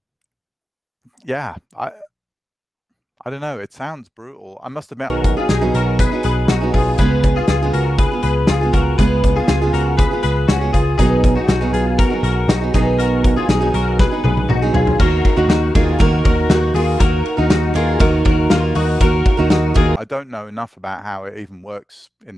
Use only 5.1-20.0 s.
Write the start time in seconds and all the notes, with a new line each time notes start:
Already playing: B1 B2 D#3 F#3 B3 D#4 F#4 G#4 A#4
5.24 kick, closed hi-hat
5.37 F#3 B3 D#4 F4 G#4
5.49 B1 D#4 G#4, snare, closed hi-hat
5.61 B2 D#3 F#3 B3 D#4 G#4
5.74 B1 F#4 A#4, closed hi-hat
5.99 G#4 B4, kick, closed hi-hat
6.12 F#3 B3 D#4 G#4
6.23 B1 G#4 B4, closed hi-hat
6.48 B1 D#4 F#4, snare, closed hi-hat
6.61 F#3 B3 D#4 G#4
6.73 B1 F4 G#4, kick, open hi-hat
6.98 C#2 C#3 G#3 B3 F4 G#4 B4, kick, closed hi-hat
7.23 kick, closed hi-hat
7.36 B3 F4 G#4
7.48 C#2 F4 G#4, snare, closed hi-hat
7.63 C#3 G#3 B3 F4 G#4
7.73 C#2 F#4 A#4, closed hi-hat
7.98 G#4 B4, kick, closed hi-hat
8.11 B3 F4 G#4
8.23 C#2 G#4 B4, closed hi-hat
8.47 C#2 F4 G#4, snare, closed hi-hat
8.61 B3 F4 G#4
8.73 C#2 F#4 A#4, kick, closed hi-hat
8.98 C#2 C#3 G#3 B3 F4 G#4 B4, kick, closed hi-hat
9.24 kick, closed hi-hat
9.36 B3 F4 G#4
9.48 C#2 F4 G#4, snare, closed hi-hat
9.62 C#3 G#3 B3 F4 G#4
9.73 C#2 F#4 A#4, closed hi-hat
9.97 G#4 B4, kick, closed hi-hat
10.11 B3 F4 G#4
10.23 C#2 G#4 B4, closed hi-hat
10.48 C#2 C#4 F#4, snare, closed hi-hat
10.61 B3 F4 G#4
10.73 C#2 F4 G#4, kick, closed hi-hat
10.98 B1 B2 D#3 F#3 B3 D#4 G#4, kick, closed hi-hat
11.24 kick, closed hi-hat
11.35 F#3 B3 D#4 F#4 G#4
11.48 B1 D#4 F#4, snare, closed hi-hat
11.61 B2 D#3 F#3 B3 D#4 G#4
11.73 B1 F4 G#4, closed hi-hat
11.98 F#4 A#4, kick, closed hi-hat
12.10 F#3 B3 D#4 G#4
12.23 B1 F#4 A#4, closed hi-hat
12.48 B1 D#4 F#4, snare, closed hi-hat
12.61 F#3 B3 D#4 G#4
12.74 B1 B2 D#3 F#3 B3 D#4 G#4, kick, closed hi-hat
12.99 F#4 A#4, closed hi-hat
13.24 kick, closed hi-hat
13.36 F#3 B3 D#4 F4 G#4
13.49 B1 D#4 G#4, snare, closed hi-hat
13.61 B2 D#3 F#3 B3 D#4 G#4
13.74 B1 F#4 A#4, closed hi-hat
13.99 G#4 B4, kick, snare
14.11 F#3 B3 D#4 G#4
14.24 B1 G#4 B4, high tom
14.37 high tom
14.49 B1 D#4 F#4, mid tom
14.62 F#3 B3 D#4 G#4
14.74 B1 F4 G#4, floor tom
14.87 floor tom
15.00 D#2 A#3 D#4 F#4 A#4, kick, crash
15.25 kick, ride
15.36 D#2 D#3 A#3 D#4 F#4 A#4
15.49 D#2 D#4 F#4, snare, ride
15.75 D#2 D#3 A#3 D#4 F4 F#4 G#4 A#4, kick, ride
15.99 D#2 D#3 A#3 D#4 F#4 A#4, kick, ride
16.25 D#2 F#4 A#4, kick, ride
16.50 D#2 A#3 D#4 F#4 A#4, snare, ride
16.74 D#2 A#3 D#4 F4 F#4 G#4 A#4, open hi-hat, ride
17.00 D#2 A#3 D#4 F#4 A#4, kick, hi-hat pedal, ride
17.25 ride
17.37 D#2 D#3 A#3 D#4 F#4 A#4
17.50 D#2 D#4 F#4, snare, ride
17.74 D#2 D#3 A#3 D#4 F4 F#4 G#4 A#4, ride
17.99 D#2 D#3 A#3 D#4 F#4 A#4, kick, ride
18.25 D#2 F#4 A#4, kick, ride
18.50 D#2 A#3 D#4 F4 F#4 A#4, snare, ride
18.75 D#2 A#3 D#4 F#4 A#4, open hi-hat, ride
19.00 D#2 A#3 D#4 F#4 A#4, kick, hi-hat pedal, ride
19.25 kick, ride
19.37 D#2 D#3 A#3 D#4 F#4 A#4
19.50 D#2 D#4 F#4, snare, ride
19.74 D#2 D#3 A#3 D#4 F4 F#4 G#4 A#4, kick, ride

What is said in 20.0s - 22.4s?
I don't know enough about how it even works in